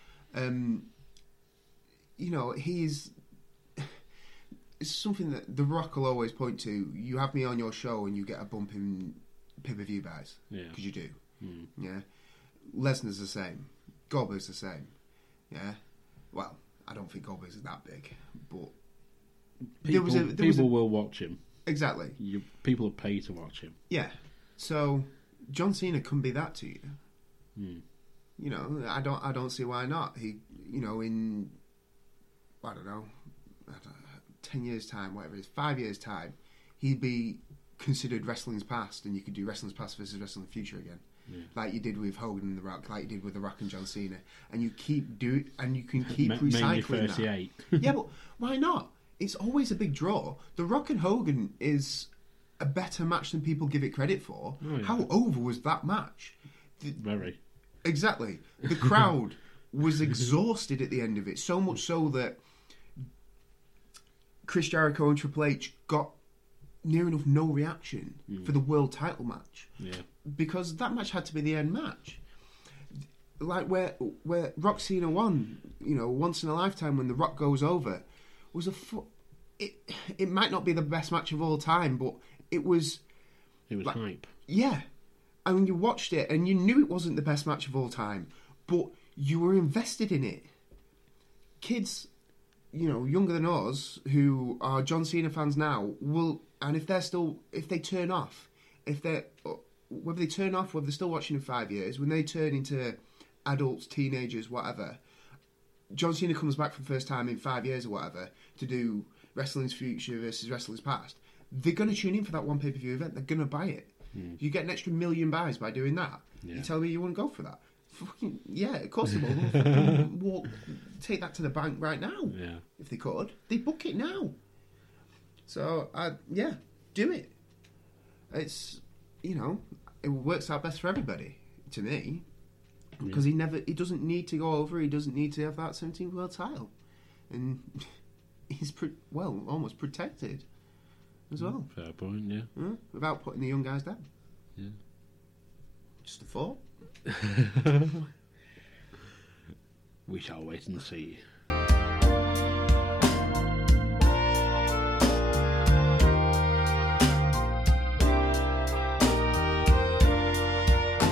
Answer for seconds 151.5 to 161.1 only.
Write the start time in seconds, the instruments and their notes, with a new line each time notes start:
Already playing: fingered electric bass D#1, grand piano A3 C4 D#4 F4 C5, horn section C4 D#4 G4, tonewheel organ A4 D#5 F5 C6
151.68 fingered electric bass E1, kick, closed hi-hat
152.00 fingered electric bass F1, tonewheel organ A#3 D5 D6, grand piano D4 F4 A#4, kick, closed hi-hat
152.05 horn section A#3 D4 F4
152.35 closed hi-hat
152.69 kick, closed hi-hat
153.00 fingered electric bass F1, grand piano D#3 A#3 C4 F4 C5, tonewheel organ C5 C6, snare, clap, closed hi-hat
153.35 fingered electric bass G#1, closed hi-hat
153.68 fingered electric bass A1, kick, closed hi-hat
153.99 fingered electric bass A#1, grand piano A#2 A#3 D4 F4 C5 A5, tonewheel organ D5 A5, kick, closed hi-hat
154.04 horn section D4 F4 A#4
154.35 closed hi-hat
154.67 horn section A4, closed hi-hat
155.00 fingered electric bass A#1, grand piano A#2 A#3 D4 F4 G#4 C#5, horn section D4 F4 G#4, tonewheel organ A#4 F5 G#5 D6, snare, clap, closed hi-hat
155.09 grand piano D5
155.33 fingered electric bass C#2, closed hi-hat
155.66 fingered electric bass D2, horn section C5, kick, closed hi-hat
155.98 fingered electric bass D#2, grand piano D#3 A#3 D#4 F4 G4, horn section G4 A#4, tonewheel organ C5 F5 G5 D#6, kick, closed hi-hat
156.03 horn section F4, grand piano C5
156.33 closed hi-hat
156.67 closed hi-hat
157.00 fingered electric bass D2, snare, clap, closed hi-hat
157.33 fingered electric bass A#1, grand piano C6, closed hi-hat
157.66 fingered electric bass B1, grand piano G5, kick, closed hi-hat
157.99 fingered electric bass C2, grand piano C3 A#3 D4 E4 G4 C5, horn section A#3 E4, tonewheel organ C5 E5 A#5 D6, kick, closed hi-hat
158.04 horn section G4
158.34 closed hi-hat
158.67 closed hi-hat
158.72 horn section G4
158.99 fingered electric bass A#1, grand piano A#2 D#4 G4 A4, tonewheel organ A#4 D#5 G5 D#6, snare, clap, closed hi-hat
159.04 horn section D#4 G4 A#4
159.08 grand piano A#4
159.34 fingered electric bass D#1, closed hi-hat
159.66 fingered electric bass E1, kick, closed hi-hat
159.71 horn section C5
160.00 fingered electric bass F1, grand piano D4 F4 A#4, horn section D4 F4 A#4, tonewheel organ D5 F5 D6, kick, closed hi-hat
160.34 closed hi-hat
160.67 kick, closed hi-hat
161.00 fingered electric bass F1, grand piano D#3 G3 C4 F4 A5, tonewheel organ G4 F5 A5 D#6, snare, clap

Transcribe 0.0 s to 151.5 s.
um, you know he's. It's something that The Rock will always point to. You have me on your show and you get a bump in pay per view buys Yeah. because you do. Mm. Yeah, Lesnar's the same. Goldberg's the same. Yeah, well, I don't think Goldberg's that big, but People, there was a there was people a, will watch him. exactly. You, people will pay to watch him. Yeah. So John Cena can be that to you. Hmm. You know, I don't I don't see why not. He, you know, in I don't know, I don't know ten years time, whatever it is, five years time, he'd be considered wrestling's past, and you could do wrestling's past versus wrestling the future again. Yeah. Like you did with Hogan and The Rock, like you did with The Rock and John Cena, and you keep do and you can keep recycling that. 38. yeah, but why not? It's always a big draw. The Rock and Hogan is a better match than people give it credit for. Oh, yeah. How over was that match? The- Very. exactly. The crowd was exhausted at the end of it, so much so that Chris Jericho and Triple H got near enough no reaction Hmm. for the world title match Yeah. because that match had to be the end match. Like where where Rock Cena won, you know, once in a lifetime when the Rock goes over, was a fu- it. It might not be the best match of all time, but it was It was Like- hype. yeah. And you watched it and you knew it wasn't the best match of all time, but you were invested in it. Kids, you know, younger than us, who are John Cena fans now, will, and if they're still, if they turn off, if they're, whether they turn off, whether they're still watching in five years, when they turn into adults, teenagers, whatever, John Cena comes back for the first time in five years or whatever to do Wrestling's Future versus Wrestling's Past, they're going to tune in for that one pay per view event. They're going to buy it. Hmm. You get an extra million buys by doing that. Yeah. You tell me you wouldn't go for that? Fucking, yeah, of course they will. Walk, take that to the bank right now. Yeah. If they could, they book it now. So, I yeah, do it. It's you know, it works out best for everybody to me because he never he doesn't need to go over. He doesn't need to have that 17th world title, and he's pre- well almost protected as mm, well Fair point. Yeah. huh? without putting the young guys down. Yeah. Just a thought. We shall wait and see.